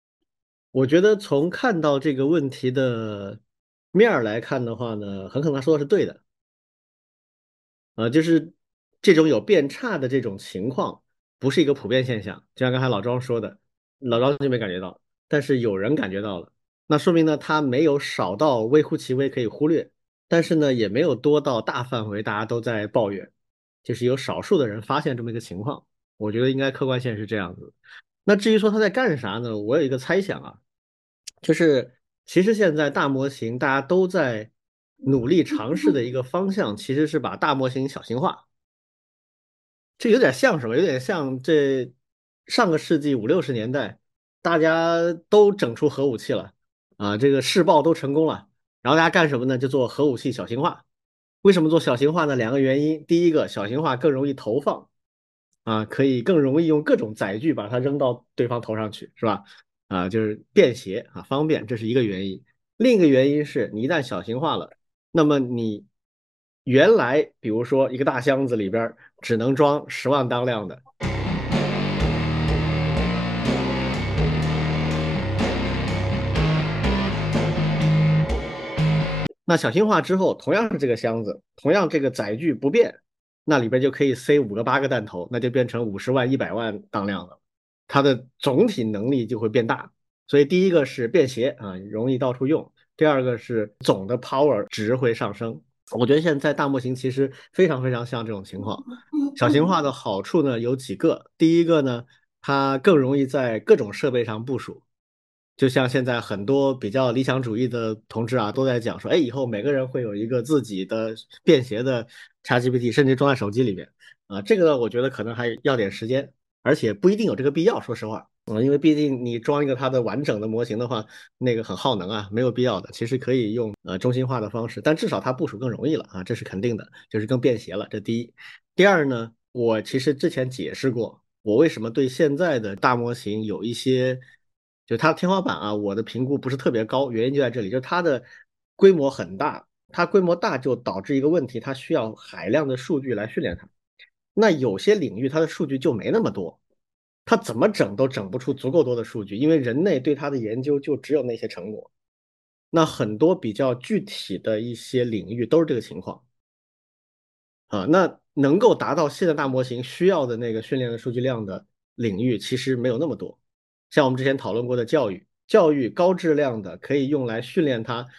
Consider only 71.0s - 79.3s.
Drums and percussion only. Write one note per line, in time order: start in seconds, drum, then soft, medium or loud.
71.03 ride medium
71.52 snare loud
71.52 ride loud
72.00 kick loud
72.00 snare soft
72.00 ride medium
72.48 kick loud
72.48 ride loud
72.97 kick loud
72.97 ride medium
73.45 snare loud
73.45 ride loud
73.94 ride medium
74.18 kick loud
74.42 ride loud
74.91 ride medium
75.39 snare loud
75.39 ride loud
75.65 snare soft
75.88 snare soft
75.88 ride medium
76.36 kick loud
76.36 crash loud
76.84 kick loud
76.84 ride medium
77.11 snare soft
77.33 snare loud
77.33 ride loud
77.81 ride medium
78.29 kick loud
78.29 ride loud
78.78 ride medium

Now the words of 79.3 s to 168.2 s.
那小型化之后，同样是这个箱子，同样这个载具不变，那里边就可以塞五个八个弹头，那就变成五十万、一百万当量了，它的总体能力就会变大。所以第一个是便携啊，容易到处用；第二个是总的 power 值会上升。我觉得现在大模型其实非常非常像这种情况。小型化的好处呢有几个，第一个呢，它更容易在各种设备上部署。就像现在很多比较理想主义的同志啊，都在讲说，哎，以后每个人会有一个自己的便携的 ChatGPT，甚至装在手机里面 啊。这个我觉得可能还要点时间，而且不一定有这个必要。说实话嗯，因为毕竟你装一个它的完整的模型的话，那个很耗能啊，没有必要的。其实可以用呃中心化的方式，但至少它部署更容易了啊，这是肯定的，就是更便携了。这第一。第二呢，我其实之前解释过，我为什么对现在的大模型有一些，就它的天花板啊，我的评估不是特别高，原因就在这里，就是它的规模很大，它规模大就导致一个问题，它需要海量的数据来训练它。那有些领域它的数据就没那么多。它怎么整都整不出足够多的数据，因为人类对它的研究就只有那些成果。那很多比较具体的一些领域都是这个情况啊。那能够达到现在大模型需要的那个训练的数据量的领域，其实没有那么多。像我们之前讨论过的教育，教育高质量的可以用来训练它